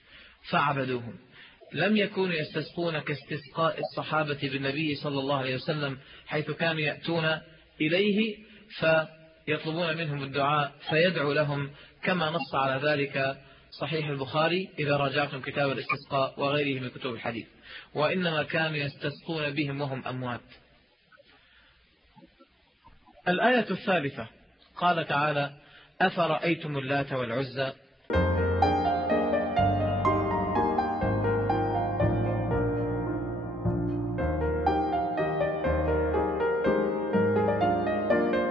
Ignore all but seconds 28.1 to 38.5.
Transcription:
\new Staff \with { instrumentName = "Grand piano" } { \time 3/4 \key ees \major \tempo 4 = 122 << { c''8 bes'8 g''8 f''8 ees''8 d''8 | f''8 ees''8 c'''8 bes''8 aes''8 g''8 | c''8 bes'8 g''8 f''8 d''8 c''8 | bes'2 r4 |
c''8 bes'8 g''8 f''8 ees''8 d''8 | c''8 bes'8 aes'8 bes'8 c''4 | bes'8 aes'16 d''16 f''8 ees''8 d''8 c''8 | } \\ { f,4 <d' aes'>4 <bes d' aes'>4 | g,,4 <ees' g'>4 <bes ees' g'>4 | aes,,4 <ees' f'>4 <a,, f ees' f'>4 | bes,,4 <ees' f'>4 <bes,, f d' f'>4 |
ees,4 <ees' g'>4 <ees ees' g'>4 | ees,4 <ees' g'>4 <aes ees' g'>4 | aes,4 <d' f'>4 <bes d' f'>4 | } >> }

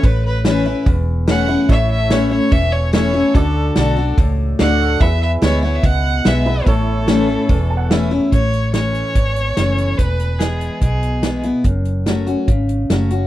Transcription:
<<
  \new Staff \with { instrumentName = "Fiddle" } { \time 4/4 \key a \major \tempo 4 = 145 b'8 b'8 b'4 r4 fis''4 | e''8 e''8 cis''8 cis''8 e''8 cis''8 cis''4 | a'4 a'4 r4 fis''4 | e''8 e''8 cis''8 cis''16 e''16 fis''4 e''4 |
a'2. r4 | cis''4 cis''2. | b'4 gis'4 gis'4. r8 | r1 | }
  \new Staff \with { instrumentName = "Honky-tonk piano" } { \time 4/4 \key a \major << { r1 | r1 | r1 | r1 |
r2 \tuplet 3/2 { r8. a''16 fis''8 } e''4 | r1 | r1 | r1 | } \\ { r1 | <e' a' cis''>2. <e' a' cis''>4 | <fis' a' d''>2. <fis' a' d''>4 | <e' gis' b'>2.~ <e' gis' b'>8 <e' gis' b'>8 |
<e' a' cis''>1 | r1 | r1 | r1 | } >> }
  \new Staff \with { instrumentName = "Steel-string acoustic guitar" } { \time 4/4 \key a \major << { r4 <e a cis' e'>8 <cis' e'>8 r4 <e a cis' e'>8 <cis' e'>8 | r4 <e a cis' e'>8 <cis' e'>8 r4 <e a cis' e'>8 <cis' e'>8 | r4 <d a d' fis'>8 <d' fis'>8 r4 <d a d' fis'>4 | r4 <e gis b e'>8 <b e'>8 r4 <e gis b e'>8 <b e'>8 |
r4 <e a cis' e'>8 <cis' e'>8 r4 <e a cis' e'>8 <cis' e'>8 | r4 <e a cis' e'>4 r4 <e a cis' e'>4 | r4 <e gis b e'>4 r4 <e gis b e'>8 <b e'>8 | r4 <fis a cis' fis'>8 <cis' fis'>8 r4 <fis a cis' fis'>8 <cis' fis'>8 | } \\ { a,2 e,2 | a,2 e,2 | d2 a,2 | e,2 b,2 |
a,2 e,2 | a,2 e,2 | e,2 b,2 | fis,2 cis2 | } >> }
  \new Staff \with { instrumentName = "Fingered electric bass" } { \clef bass \time 4/4 \key a \major a,,2 e,,2 | a,,2 e,,2 | d,4 b,,4 cis,4 d,4 | e,4 d,4 cis,4 b,,4 |
a,,2 e,,2 | a,,2 gis,,4 fis,,4 | e,,2 b,,2 | fis,,2 gis,,4 fis,,4 | }
  \new DrumStaff \with { instrumentName = "Drums" } \drummode { \time 4/4 <hho bd>4 <hho sn>4 <hho bd>4 <hho sn>4 | <hho bd>4 <hho sn>4 <hho bd>4 <hho sn>4 | <hho bd>4 <hho sn>4 <hho bd>4 <hho sn>4 | <hho bd>4 <hho sn>4 <hho bd>4 <hho sn>4 |
<hho bd>4 <hho sn>4 <hho bd>4 <hho sn>4 | <hh bd>8 hh8 <hh sn>8 hh8 <hh bd>8 hh8 <hh sn>8 hh8 | <hh bd>8 hh8 <hh sn>8 hh8 <hh bd>8 hh8 <hh sn>8 hh8 | <hh bd>8 hh8 <hh sn>8 hh8 <hh bd>8 hh8 <hh sn>8 hh8 | }
>>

